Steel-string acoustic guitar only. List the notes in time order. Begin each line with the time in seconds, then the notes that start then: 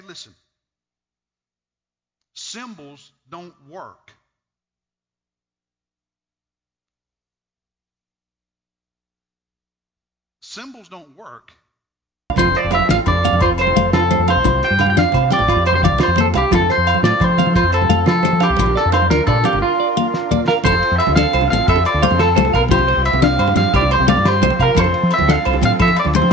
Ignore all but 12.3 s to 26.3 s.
12.39 F4
12.90 D4
13.25 C4
13.76 A3
14.11 A3
14.45 F4
14.97 D4
15.32 C4
15.85 F3
16.18 A#3
16.53 F4
17.05 D4
17.39 C4
17.90 A3
18.25 A3
18.59 F4
19.11 D4
19.45 C4
19.97 A#3
20.31 A#3
20.66 F4
21.17 D4
21.53 C4
22.03 A3
22.38 A3
22.71 F4
23.22 D4
23.56 C4
24.08 A3
24.43 A3
24.77 F4
25.29 D4
25.63 C4
26.15 A3